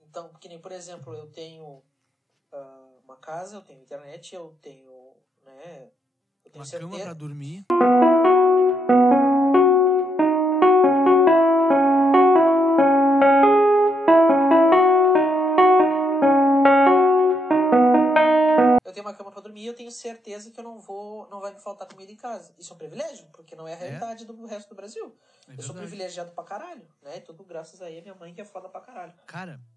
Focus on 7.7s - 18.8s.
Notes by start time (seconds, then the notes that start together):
Already playing: F4
7.80 B3
8.02 E4
8.24 F#4
8.89 B3
9.11 C#4
9.54 F#4
10.19 D#4
10.62 F#4
10.84 C#4
11.06 F#4
11.27 E4
11.70 C#4
12.14 F#4
12.36 E4
12.78 C#4
13.21 C#4
13.43 G#4
14.08 E4
14.29 C#4
14.51 E4
14.72 F#4
15.15 D#4
15.58 F#4
15.80 D#4
16.22 C#4
16.65 C#4
16.86 F#4
17.51 D#4
17.72 B3
17.94 D#4
18.16 D#4
18.58 B3